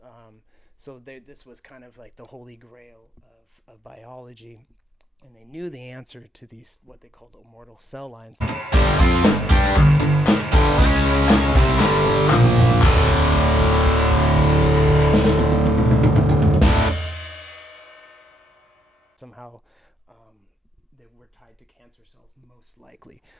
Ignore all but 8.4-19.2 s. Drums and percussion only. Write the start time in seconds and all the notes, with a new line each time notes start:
8.47 crash
8.74 kick, crash
9.00 kick, crash
9.25 snare, clap, crash
9.51 kick, crash
9.64 snare
9.76 kick, clap, crash
10.03 crash
10.26 snare, clap, crash
10.53 kick, crash
10.79 kick, crash
11.05 crash
11.29 snare, clap, crash
11.55 kick, crash
11.68 snare
11.79 snare, clap
12.06 high tom
12.30 clap, mid tom
12.44 mid tom
12.58 floor tom
12.70 floor tom
12.81 kick, clap, crash
13.09 kick, crash
13.23 crash
13.35 kick, crash
13.48 crash
13.60 kick, crash
13.72 crash
13.85 kick, crash
13.98 crash
14.10 kick, crash
14.23 crash
14.37 kick, crash
14.49 crash
14.62 kick, crash
14.75 crash
14.88 kick, crash
15.00 crash
15.14 snare
15.24 snare
15.39 high tom
15.52 high tom
15.65 high tom
15.78 mid tom
15.91 mid tom
16.03 mid tom
16.16 mid tom
16.29 mid tom
16.42 floor tom
16.54 floor tom
16.61 kick, snare, crash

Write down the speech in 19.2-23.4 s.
Somehow um, they were tied to cancer cells, most likely,